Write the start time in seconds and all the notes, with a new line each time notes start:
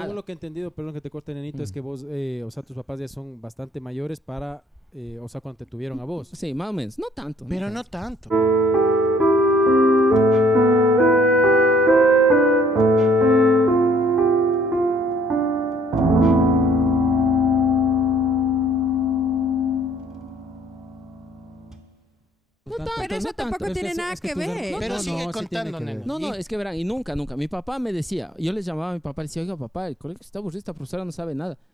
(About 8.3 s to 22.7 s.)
Already playing: A2 A3 A4
8.30 E4
8.74 G4
9.20 E4 G4
9.66 C4
10.11 A2 A4
10.55 B3
10.98 E4 B4
11.44 G4
11.87 E4 C5
12.30 D4 B4
12.75 A2 A4
13.21 C4
13.68 F4
14.18 G4
14.72 F4
15.30 D4
15.90 A1 C4
15.98 E2
16.03 E3
16.10 A3
16.15 B3
16.21 E4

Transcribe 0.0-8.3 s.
según lo que he entendido, perdón que te corte, nenito, es que vos, eh, o sea, tus papás ya son bastante mayores para, eh, o sea, cuando te tuvieron a vos. Sí, más o menos. No tanto. Pero no tanto.